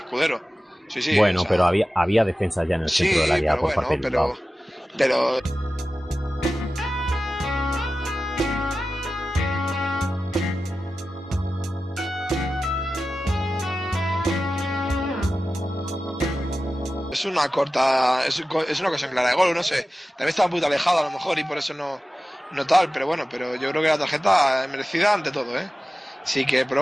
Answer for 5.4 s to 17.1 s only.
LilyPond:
<<
  \new Staff \with { instrumentName = "Overdriven electric guitar" } { \time 12/8 \key ges \major \tempo 4. = 61 r2 ces''8 aes'8 des'8 ces''8 aes'8 des'8 ces''8 aes'8 | des'8 des'8 r2. ges''4 fes''8 des''8 | aes'8 ges'8 fes'8 des'8 des'4 r2. | }
  \new Staff \with { instrumentName = "Tonewheel organ" } { \time 12/8 \key ges \major <ces' ees' f' aes'>1. | <bes des' fes' aes'>1. | <aes bes des' fes'>1. | }
  \new Staff \with { instrumentName = "Clean electric guitar" } { \time 12/8 \key ges \major r4. <des aes ces' f'>8 r2 r8 <des aes ces' f'>8 r4 | <ges, fes bes des'>8 r4 <ges, fes bes des'>8 r2 r8 <ges, fes bes des'>8 r4 | r4. <ges, fes bes des'>8 r2 r8 <ges, fes bes des'>8 r4 | }
  \new Staff \with { instrumentName = "Fingered electric bass" } { \clef bass \time 12/8 \key ges \major des,4 des,8 des,4. des,4. aes,,4. | ges,4 ges,8 ges,4. ges,4. des,4. | ges,4 ges,8 ges,4. ges,4. des,4. | }
  \new DrumStaff \with { instrumentName = "Drums" } \drummode { \time 12/8 <hh bd>8 hh8 hh8 <hh sn>8 hh8 <hh bd>8 <hh bd>8 hh8 hh8 <hh sn>8 hh8 hh8 | <hh bd>8 hh8 hh8 <hh sn>8 hh8 hh8 <hh bd>8 hh8 <hh sn>8 <hh sn>8 hh8 <hh sn>8 | <hh bd>8 hh8 hh8 <hh sn>8 hh8 <hh bd>8 <hh bd>8 hh8 hh8 <hh sn>8 hh8 hh8 | }
>>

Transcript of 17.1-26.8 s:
es una corta, es, es una ocasión clara de gol, no sé. También estaba un poquito alejado a lo mejor y por eso no, no tal, pero bueno, pero yo creo que la tarjeta es merecida ante todo, ¿eh? Sí que, pero